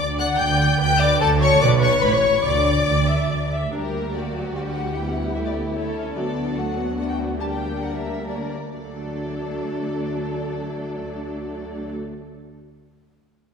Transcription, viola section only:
Already playing: D5
0.80 B4
1.20 A4
1.61 B4
2.02 C#5
2.44 D5
2.87 D5
3.09 E5
3.30 D5
3.52 E5
3.72 G3 D4
3.94 A#3
4.14 A#3
4.34 F#3
4.55 G3
4.95 G3 B3
5.35 A3
5.75 A3
5.95 C#4
6.16 F#3 B3
6.37 F#3
6.56 A3
6.76 B3
6.97 A3
7.40 G3 A#3
8.28 G3 A#3
8.75 F#3 A3

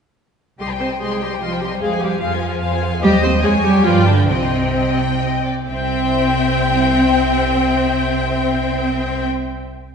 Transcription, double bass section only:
0.60 C2
1.01 C2
1.41 C2
1.81 F2
2.21 F2
2.62 F2
3.02 D#2
3.43 F2
3.85 G2
4.28 C2
5.69 C2

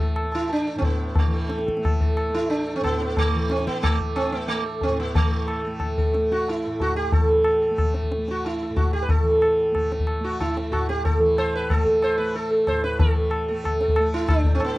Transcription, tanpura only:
Already playing: A2 E3 A3
0.24 A3
0.75 A2
1.25 E3
1.78 A3
2.29 A3
2.80 A2
3.33 E3
3.83 A3
4.35 A3
4.87 A2
5.16 E3
5.67 A3
6.17 A3
6.66 A2
7.18 E3
7.71 A3
8.18 A3
8.70 A2
9.20 E3
9.72 A3
10.20 A3
10.70 A2
11.19 E3
11.71 A3
12.19 A3
12.69 A2
13.01 E3
13.51 A3
14.00 A3
14.48 A2

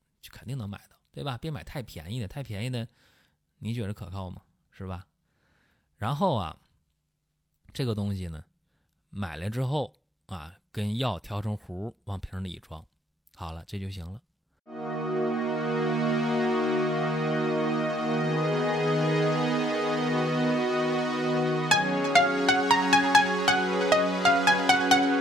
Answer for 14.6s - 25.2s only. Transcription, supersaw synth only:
14.66 D#3 A#3 F#4 D#5
18.18 B3 G#4
19.95 F#4
21.71 F#3 C#4 G#4 C#5
23.48 B4

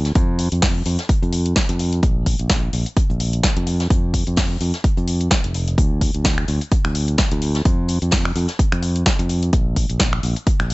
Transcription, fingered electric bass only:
Already playing: D2
0.16 F2
0.52 F2
0.86 F2
1.22 F2
1.69 F2
2.03 A#1
2.39 A#1
2.73 A#1
3.10 A#1
3.57 F2
3.90 F2
4.27 F2
4.61 F2
4.97 F2
5.44 F1
5.78 D2
6.15 D2
6.48 D2
6.85 D2
7.32 D2
7.65 F2
8.02 F2
8.36 F2
8.72 F2
9.19 F2
9.53 A#1
9.90 A#1
10.23 A#1
10.60 A#1

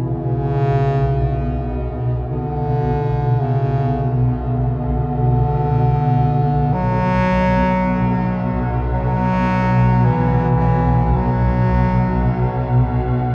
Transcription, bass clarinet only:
0.04 C#3
2.30 D3
3.40 C#3
4.50 D3
6.73 F#3
8.93 F#3
10.05 E3
11.17 F#3

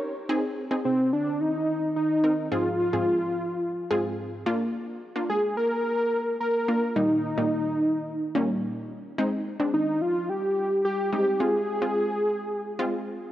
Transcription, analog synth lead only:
Already playing: C#5
0.85 C4
1.13 D4
1.41 D#4
1.96 D#4
2.52 F4
5.29 G#4
5.57 A#4
6.40 A#4
6.96 D#4
9.74 D#4
10.01 F4
10.29 G4
10.85 G4
11.13 G4
11.40 G#4

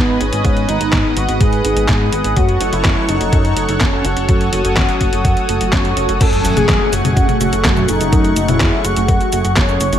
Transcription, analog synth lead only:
Already playing: B3
0.21 C#4
0.69 D#4
1.17 F#4
1.41 G#4
2.13 G#4
2.37 F#4
2.73 E4
3.09 D#4
3.81 C#4
4.05 F#4
5.73 C#5
6.21 A4
6.57 G#4
6.93 F#4
7.41 F#4
7.89 D#4
8.49 E4
8.85 F#4
9.57 C#5

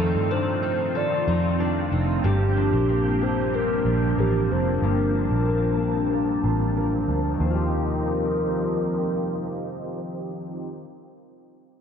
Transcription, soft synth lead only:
Already playing: A4
0.32 C5
0.97 D5
2.26 G4
3.23 C5
3.55 A#4
4.19 G4
4.51 C5
4.84 A#4
7.42 A#4

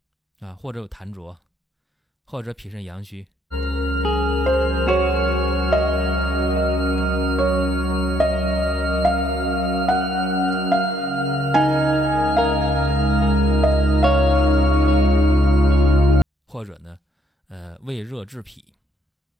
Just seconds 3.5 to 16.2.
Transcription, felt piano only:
4.46 C5
4.88 C#5
5.72 D#5
7.39 C#5
8.20 D#5
9.05 F5
9.88 F#5
10.72 F5
11.54 G#5
12.37 F5
13.63 D#5
14.03 F5

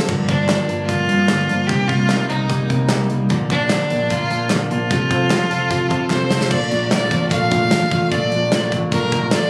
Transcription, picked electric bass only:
0.09 G1
0.29 G1
0.69 G1
0.89 G1
1.09 G2
1.29 G1
1.50 G1
1.69 C2
1.89 C2
2.30 C2
2.49 C2
2.70 C3
2.89 C2
3.10 C2
3.30 A#1
3.50 A#1
3.91 A#1
4.11 A#1
4.31 A#2
4.51 A#1
4.72 A#1
4.91 F1
5.11 F1
5.51 F1
5.71 F1
5.91 F2
6.11 F1
6.30 F1
6.51 A#1
6.71 A#1
6.91 A#1
7.11 A1
7.31 A#1
7.52 A#1
7.71 A1
7.92 A1
8.12 A#1
8.32 A#1
8.52 A#1
8.72 A1
8.92 A#1
9.12 A#1
9.32 A1

